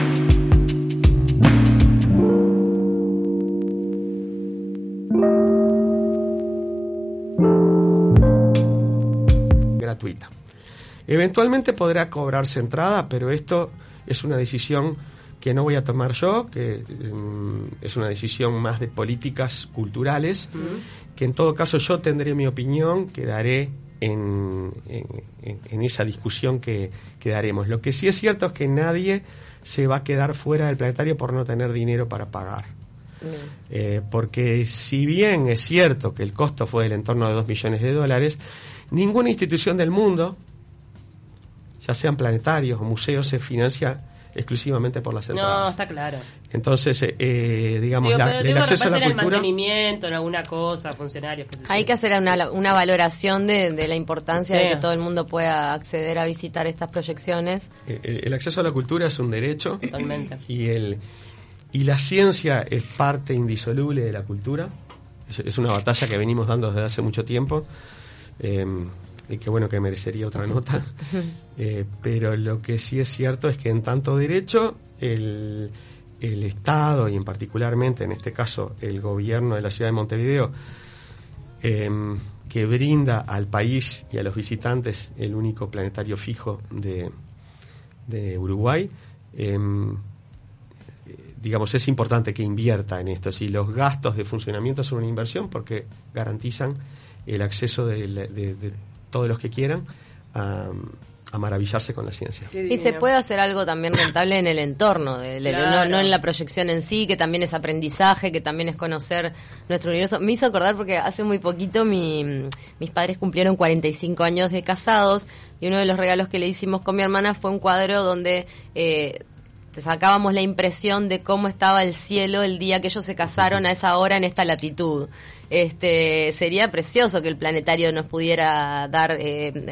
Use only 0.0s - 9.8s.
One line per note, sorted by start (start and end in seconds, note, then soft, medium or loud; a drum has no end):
0.00 1.34 D3 medium
0.00 1.36 C4 medium
0.00 1.38 D#4 medium
0.00 1.40 F#4 medium
0.15 shaker soft
0.29 kick medium
0.29 closed hi-hat medium
0.29 shaker soft
0.52 0.64 D2 medium
0.52 kick loud
0.52 shaker soft
0.68 shaker medium
0.90 shaker soft
1.04 1.35 C2 medium
1.04 kick medium
1.04 closed hi-hat medium
1.04 shaker soft
1.28 shaker soft
1.39 1.92 A#1 medium
1.39 2.15 A#2 medium
1.39 2.16 A3 medium
1.43 2.17 C4 medium
1.43 2.13 D4 medium
1.43 snare loud
1.43 shaker medium
1.65 shaker soft
1.80 kick medium
1.80 closed hi-hat medium
1.80 shaker soft
2.01 2.15 F1 medium
2.01 shaker soft
2.11 5.09 G3 medium
2.11 5.11 D4 medium
2.18 5.13 F4 medium
2.18 2.27 A4 medium
2.29 5.19 A#4 medium
5.11 7.34 A3 medium
5.11 7.36 F4 medium
5.18 7.38 G4 medium
5.22 7.40 D#5 medium
7.38 8.15 F3 medium
7.38 8.16 D#4 medium
7.38 8.17 G4 medium
7.44 8.18 A4 medium
8.10 9.80 A#2 medium
8.10 9.80 A3 medium
8.17 8.25 C#4 soft
8.17 kick loud
8.22 9.80 D4 medium
8.22 9.80 C5 medium
8.55 closed hi-hat medium
9.28 kick medium
9.28 closed hi-hat medium
9.51 kick medium